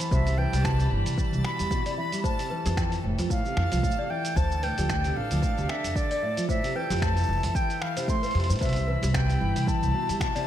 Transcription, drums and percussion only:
0.00 open hi-hat medium
0.00 cabasa medium
0.11 kick loud
0.11 cabasa medium
0.27 open hi-hat soft
0.27 cabasa soft
0.53 open hi-hat medium
0.53 cabasa medium
0.65 finger snap medium
0.65 kick loud
0.65 cabasa medium
0.80 open hi-hat soft
0.80 cabasa soft
1.06 open hi-hat medium
1.06 cabasa medium
1.18 kick loud
1.18 cabasa medium
1.33 cabasa soft
1.45 finger snap medium
1.59 open hi-hat medium
1.59 cabasa medium
1.71 kick loud
1.71 cabasa medium
1.86 open hi-hat soft
1.86 cabasa soft
2.13 open hi-hat medium
2.13 cabasa medium
2.24 kick loud
2.24 cabasa medium
2.39 open hi-hat soft
2.39 cabasa soft
2.66 open hi-hat medium
2.66 cabasa medium
2.77 finger snap medium
2.77 kick loud
2.77 cabasa medium
2.92 open hi-hat soft
2.92 cabasa soft
3.19 open hi-hat medium
3.19 cabasa medium
3.30 kick loud
3.30 cabasa medium
3.45 cabasa soft
3.57 finger snap medium
3.72 open hi-hat medium
3.72 cabasa medium
3.83 kick loud
3.83 cabasa medium
3.91 cabasa soft
4.25 open hi-hat medium
4.25 cabasa medium
4.36 kick loud
4.36 cabasa soft
4.51 cabasa soft
4.63 open hi-hat soft
4.78 open hi-hat medium
4.78 cabasa medium
4.89 finger snap medium
4.89 kick medium
4.89 cabasa medium
5.04 open hi-hat soft
5.04 cabasa soft
5.31 open hi-hat medium
5.31 cabasa medium
5.43 kick loud
5.43 cabasa medium
5.58 cabasa soft
5.69 finger snap medium
5.84 open hi-hat medium
5.84 cabasa medium
5.96 kick loud
5.96 cabasa medium
6.11 open hi-hat soft
6.11 cabasa soft
6.37 open hi-hat medium
6.37 cabasa medium
6.49 kick medium
6.49 cabasa medium
6.64 open hi-hat soft
6.64 cabasa soft
6.90 open hi-hat medium
6.90 cabasa medium
6.93 open hi-hat soft
6.99 open hi-hat soft
7.00 finger snap medium
7.00 kick loud
7.00 open hi-hat soft
7.00 cabasa medium
7.17 open hi-hat soft
7.17 cabasa soft
7.20 cabasa soft
7.23 cabasa soft
7.26 cabasa soft
7.29 cabasa soft
7.32 cabasa soft
7.36 cabasa soft
7.40 open hi-hat medium
7.40 cabasa soft
7.43 cabasa medium
7.55 kick loud
7.55 cabasa medium
7.70 open hi-hat soft
7.70 cabasa soft
7.82 finger snap medium
7.97 open hi-hat medium
7.97 cabasa medium
8.08 kick loud
8.08 cabasa medium
8.23 open hi-hat soft
8.23 cabasa soft
8.26 open hi-hat soft
8.31 open hi-hat soft
8.35 open hi-hat soft
8.40 open hi-hat soft
8.44 open hi-hat soft
8.50 open hi-hat soft
8.50 cabasa medium
8.53 open hi-hat soft
8.56 open hi-hat soft
8.59 kick medium
8.59 open hi-hat soft
8.62 open hi-hat soft
8.62 cabasa medium
8.65 open hi-hat soft
8.69 open hi-hat soft
8.73 open hi-hat medium
8.76 open hi-hat soft
8.76 cabasa soft
9.03 open hi-hat medium
9.03 cabasa medium
9.14 finger snap loud
9.14 kick loud
9.14 cabasa medium
9.30 open hi-hat soft
9.30 cabasa soft
9.56 open hi-hat medium
9.56 cabasa medium
9.67 kick loud
9.67 cabasa medium
9.83 cabasa soft
10.09 open hi-hat medium
10.09 cabasa medium
10.21 finger snap loud
10.21 kick loud
10.21 cabasa medium
10.36 open hi-hat soft
10.36 cabasa soft

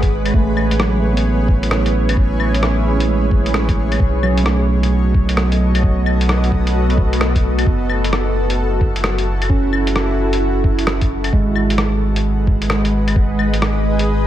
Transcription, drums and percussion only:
0.03 kick loud
0.03 closed hi-hat soft
0.26 closed hi-hat medium
0.26 claves soft
0.34 kick loud
0.57 claves medium
0.71 closed hi-hat medium
0.80 cross-stick loud
1.17 closed hi-hat medium
1.48 kick loud
1.63 closed hi-hat medium
1.71 cross-stick loud
1.86 closed hi-hat soft
2.09 closed hi-hat medium
2.09 claves medium
2.17 kick loud
2.40 claves medium
2.54 closed hi-hat medium
2.63 cross-stick loud
3.00 closed hi-hat medium
3.31 kick loud
3.46 closed hi-hat medium
3.54 cross-stick loud
3.69 kick loud
3.69 closed hi-hat soft
3.92 closed hi-hat medium
3.92 claves medium
4.00 kick loud
4.23 claves medium
4.38 closed hi-hat medium
4.46 cross-stick loud
4.83 closed hi-hat medium
5.14 kick loud
5.29 closed hi-hat medium
5.37 cross-stick loud
5.52 closed hi-hat soft
5.75 closed hi-hat medium
5.75 claves medium
5.83 kick loud
6.06 claves medium
6.21 closed hi-hat medium
6.29 cross-stick loud
6.44 closed hi-hat soft
6.52 kick medium
6.67 closed hi-hat medium
6.90 closed hi-hat soft
6.98 kick loud
7.13 closed hi-hat medium
7.21 cross-stick loud
7.35 kick loud
7.35 closed hi-hat soft
7.59 closed hi-hat medium
7.59 claves medium
7.67 kick loud
7.90 claves medium
8.04 closed hi-hat medium
8.13 cross-stick loud
8.50 closed hi-hat medium
8.81 kick loud
8.96 closed hi-hat medium
9.04 cross-stick loud
9.18 closed hi-hat soft
9.42 closed hi-hat medium
9.42 claves medium
9.50 kick loud
9.73 claves medium
9.87 closed hi-hat medium
9.96 cross-stick loud
10.33 closed hi-hat medium
10.64 kick loud
10.79 closed hi-hat medium
10.87 cross-stick loud
11.01 kick loud
11.01 closed hi-hat soft
11.24 closed hi-hat medium
11.24 claves medium
11.33 kick loud
11.56 claves medium
11.70 closed hi-hat medium
11.78 cross-stick loud
12.16 closed hi-hat medium
12.47 kick loud
12.62 closed hi-hat medium
12.70 cross-stick loud
12.85 closed hi-hat soft
13.08 closed hi-hat medium
13.08 claves medium
13.16 kick loud
13.39 claves medium
13.54 closed hi-hat medium
13.62 cross-stick loud
13.99 closed hi-hat medium

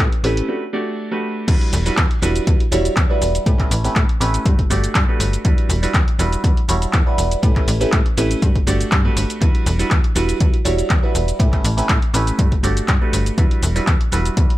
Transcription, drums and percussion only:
0.12 closed hi-hat soft
0.24 open hi-hat loud
0.37 closed hi-hat medium
1.48 kick loud
1.48 closed hi-hat medium
1.48 crash loud
1.48 cabasa soft
1.61 closed hi-hat soft
1.73 open hi-hat loud
1.73 cabasa medium
1.86 open hi-hat medium
1.86 cabasa soft
1.97 kick loud
1.97 clap loud
1.97 closed hi-hat medium
1.97 cabasa soft
2.11 closed hi-hat soft
2.23 open hi-hat loud
2.23 cabasa medium
2.36 closed hi-hat medium
2.36 cabasa soft
2.47 kick loud
2.47 closed hi-hat medium
2.47 cabasa soft
2.60 closed hi-hat soft
2.72 open hi-hat loud
2.72 cabasa medium
2.85 closed hi-hat medium
2.85 cabasa soft
2.96 kick loud
2.96 clap loud
2.96 closed hi-hat medium
2.96 cabasa soft
3.22 open hi-hat loud
3.22 cabasa medium
3.35 closed hi-hat medium
3.35 cabasa soft
3.46 kick loud
3.46 closed hi-hat medium
3.46 cabasa soft
3.59 kick medium
3.59 clap soft
3.59 closed hi-hat soft
3.71 open hi-hat loud
3.71 cabasa medium
3.85 open hi-hat medium
3.85 cabasa soft
3.96 kick loud
3.96 clap loud
3.96 closed hi-hat medium
3.96 cabasa soft
4.09 closed hi-hat soft
4.21 open hi-hat loud
4.21 cabasa medium
4.34 closed hi-hat medium
4.34 cabasa soft
4.46 kick loud
4.46 closed hi-hat medium
4.46 cabasa soft
4.59 kick medium
4.59 closed hi-hat soft
4.71 open hi-hat loud
4.71 cabasa medium
4.84 closed hi-hat medium
4.84 cabasa soft
4.95 kick loud
4.95 clap loud
4.95 closed hi-hat medium
4.95 cabasa soft
5.20 open hi-hat loud
5.20 cabasa medium
5.33 closed hi-hat medium
5.33 cabasa soft
5.45 kick loud
5.45 closed hi-hat medium
5.45 cabasa soft
5.58 closed hi-hat soft
5.70 open hi-hat loud
5.70 cabasa medium
5.83 open hi-hat medium
5.83 cabasa soft
5.94 kick loud
5.94 clap loud
5.94 closed hi-hat medium
5.94 cabasa soft
6.08 closed hi-hat soft
6.19 open hi-hat loud
6.19 cabasa medium
6.33 closed hi-hat medium
6.33 cabasa soft
6.44 kick loud
6.44 closed hi-hat medium
6.44 cabasa soft
6.57 closed hi-hat soft
6.69 open hi-hat loud
6.69 cabasa medium
6.82 closed hi-hat medium
6.82 cabasa soft
6.93 kick loud
6.93 clap loud
6.93 closed hi-hat medium
6.93 cabasa soft
7.18 open hi-hat loud
7.18 cabasa medium
7.31 closed hi-hat medium
7.31 cabasa soft
7.43 kick loud
7.43 closed hi-hat medium
7.43 cabasa soft
7.56 kick medium
7.56 clap soft
7.56 closed hi-hat soft
7.68 open hi-hat loud
7.68 cabasa medium
7.81 open hi-hat medium
7.81 cabasa soft
7.92 kick loud
7.92 clap loud
7.92 closed hi-hat medium
7.92 cabasa soft
8.06 closed hi-hat soft
8.18 open hi-hat loud
8.18 cabasa medium
8.31 closed hi-hat medium
8.31 cabasa soft
8.42 kick loud
8.42 closed hi-hat medium
8.42 cabasa soft
8.55 kick medium
8.55 closed hi-hat soft
8.67 open hi-hat loud
8.67 cabasa medium
8.81 closed hi-hat medium
8.81 cabasa soft
8.92 kick loud
8.92 clap loud
8.92 closed hi-hat medium
8.92 cabasa soft
9.17 open hi-hat loud
9.17 cabasa medium
9.30 closed hi-hat medium
9.30 cabasa soft
9.42 kick loud
9.42 closed hi-hat medium
9.42 cabasa soft
9.55 closed hi-hat soft
9.66 open hi-hat loud
9.66 cabasa medium
9.79 open hi-hat medium
9.79 cabasa soft
9.91 kick loud
9.91 clap loud
9.91 closed hi-hat medium
9.91 cabasa soft
10.04 closed hi-hat soft
10.16 open hi-hat loud
10.16 cabasa medium
10.29 closed hi-hat medium
10.29 cabasa soft
10.40 kick loud
10.40 closed hi-hat medium
10.40 cabasa soft
10.54 closed hi-hat soft
10.65 open hi-hat loud
10.65 cabasa medium
10.79 closed hi-hat medium
10.79 cabasa soft
10.90 kick loud
10.90 clap loud
10.90 closed hi-hat medium
10.90 cabasa soft
11.15 open hi-hat loud
11.15 cabasa medium
11.28 closed hi-hat medium
11.28 cabasa soft
11.40 kick loud
11.40 closed hi-hat medium
11.40 cabasa soft
11.52 kick medium
11.52 clap soft
11.52 closed hi-hat soft
11.65 open hi-hat loud
11.65 cabasa medium
11.78 open hi-hat medium
11.78 cabasa soft
11.89 kick loud
11.89 clap loud
11.89 closed hi-hat medium
11.89 cabasa soft
12.02 closed hi-hat soft
12.14 open hi-hat loud
12.14 cabasa medium
12.27 closed hi-hat medium
12.27 cabasa soft
12.39 kick loud
12.39 closed hi-hat medium
12.39 cabasa soft
12.52 kick medium
12.52 closed hi-hat soft
12.64 open hi-hat loud
12.64 cabasa medium
12.77 closed hi-hat medium
12.77 cabasa soft
12.88 kick loud
12.88 clap loud
12.88 closed hi-hat medium
12.88 cabasa soft
13.13 open hi-hat loud
13.13 cabasa medium
13.26 closed hi-hat medium
13.26 cabasa soft
13.38 kick loud
13.38 closed hi-hat medium
13.38 cabasa soft
13.51 closed hi-hat soft
13.63 open hi-hat loud
13.63 cabasa medium
13.76 open hi-hat medium
13.76 cabasa soft
13.87 kick loud
13.87 clap loud
13.87 closed hi-hat medium
13.87 cabasa soft
14.01 closed hi-hat soft
14.12 open hi-hat loud
14.12 cabasa medium
14.26 closed hi-hat medium
14.26 cabasa soft
14.37 kick loud
14.37 closed hi-hat medium
14.37 cabasa soft
14.50 closed hi-hat soft

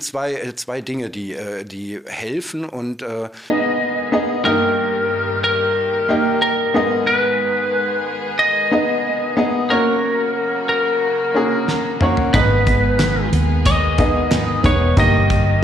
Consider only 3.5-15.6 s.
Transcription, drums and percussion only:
11.68 snare medium
12.01 mid tom medium
12.17 floor tom medium
12.34 kick loud
12.34 closed hi-hat medium
12.67 kick medium
12.67 closed hi-hat medium
12.99 snare loud
12.99 clap loud
12.99 closed hi-hat medium
13.33 closed hi-hat medium
13.66 kick medium
13.66 closed hi-hat loud
13.98 kick medium
13.98 closed hi-hat medium
14.31 snare loud
14.31 clap loud
14.31 closed hi-hat medium
14.64 kick loud
14.64 closed hi-hat medium
14.97 kick loud
14.97 closed hi-hat medium
15.30 kick medium
15.30 closed hi-hat medium

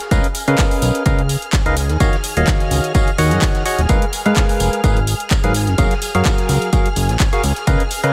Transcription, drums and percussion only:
0.00 snare soft
0.00 closed hi-hat soft
0.11 kick loud
0.11 closed hi-hat medium
0.11 tambourine medium
0.24 closed hi-hat soft
0.35 open hi-hat loud
0.35 tambourine medium
0.47 closed hi-hat soft
0.58 kick loud
0.58 snare loud
0.58 clap loud
0.58 closed hi-hat medium
0.58 tambourine medium
0.71 open hi-hat medium
0.82 open hi-hat loud
0.82 tambourine medium
0.94 closed hi-hat soft
1.06 kick loud
1.06 closed hi-hat medium
1.06 tambourine medium
1.19 closed hi-hat soft
1.29 open hi-hat loud
1.29 tambourine medium
1.42 closed hi-hat soft
1.53 kick loud
1.53 snare loud
1.53 clap loud
1.53 closed hi-hat medium
1.53 tambourine medium
1.66 closed hi-hat soft
1.77 snare soft
1.77 open hi-hat loud
1.77 tambourine medium
1.89 snare soft
1.89 closed hi-hat soft
2.00 kick loud
2.00 closed hi-hat medium
2.00 tambourine medium
2.13 snare soft
2.13 closed hi-hat soft
2.24 open hi-hat loud
2.24 tambourine medium
2.37 closed hi-hat soft
2.47 kick loud
2.47 snare loud
2.47 clap loud
2.47 closed hi-hat medium
2.47 tambourine medium
2.60 snare soft
2.60 closed hi-hat soft
2.71 open hi-hat loud
2.71 tambourine medium
2.84 closed hi-hat soft
2.94 kick loud
2.94 closed hi-hat medium
2.94 tambourine medium
3.08 closed hi-hat soft
3.18 open hi-hat loud
3.18 tambourine medium
3.31 snare soft
3.31 closed hi-hat soft
3.41 kick loud
3.41 snare loud
3.41 clap loud
3.41 open hi-hat medium
3.41 tambourine medium
3.55 snare medium
3.55 closed hi-hat soft
3.66 open hi-hat loud
3.66 tambourine medium
3.79 snare soft
3.79 closed hi-hat soft
3.89 kick loud
3.89 closed hi-hat medium
3.89 tambourine medium
4.02 closed hi-hat soft
4.13 open hi-hat loud
4.13 tambourine medium
4.26 closed hi-hat soft
4.36 kick loud
4.36 snare loud
4.36 clap loud
4.36 closed hi-hat medium
4.36 tambourine medium
4.49 open hi-hat medium
4.60 open hi-hat loud
4.60 tambourine medium
4.73 closed hi-hat soft
4.84 kick loud
4.84 closed hi-hat medium
4.84 tambourine medium
4.97 closed hi-hat soft
5.07 open hi-hat loud
5.07 tambourine medium
5.20 closed hi-hat soft
5.30 kick loud
5.30 snare loud
5.30 clap loud
5.30 closed hi-hat medium
5.30 tambourine medium
5.44 closed hi-hat soft
5.54 snare soft
5.54 open hi-hat loud
5.54 tambourine medium
5.67 snare soft
5.67 closed hi-hat soft
5.78 kick loud
5.78 closed hi-hat medium
5.78 tambourine medium
5.91 snare soft
5.91 closed hi-hat soft
6.02 open hi-hat loud
6.02 tambourine medium
6.15 closed hi-hat soft
6.25 kick loud
6.25 snare loud
6.25 clap loud
6.25 closed hi-hat medium
6.25 tambourine medium
6.38 snare soft
6.38 closed hi-hat soft
6.49 open hi-hat loud
6.49 tambourine medium
6.62 closed hi-hat soft
6.73 kick loud
6.73 closed hi-hat medium
6.73 tambourine medium
6.86 closed hi-hat soft
6.96 open hi-hat loud
6.96 tambourine medium
7.09 snare soft
7.09 closed hi-hat soft
7.20 kick loud
7.20 snare loud
7.20 clap loud
7.20 closed hi-hat medium
7.20 tambourine medium
7.33 snare soft
7.33 closed hi-hat soft
7.44 open hi-hat loud
7.44 tambourine medium
7.56 snare soft
7.56 closed hi-hat soft
7.67 kick loud
7.67 closed hi-hat medium
7.67 tambourine medium
7.80 closed hi-hat soft
7.91 open hi-hat loud
7.91 tambourine medium
8.04 closed hi-hat soft

